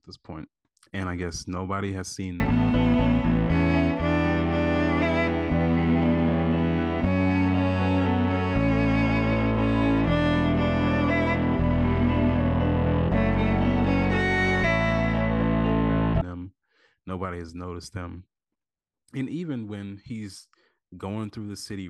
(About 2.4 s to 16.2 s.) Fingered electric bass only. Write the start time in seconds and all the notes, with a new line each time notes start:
2.49 A1
2.74 A1
2.99 A1
3.24 A1
3.50 E2
3.99 E2
5.51 E2
7.04 F#2
8.55 A1
10.07 E1
11.59 E1
13.11 F#1
14.63 A1
16.15 E1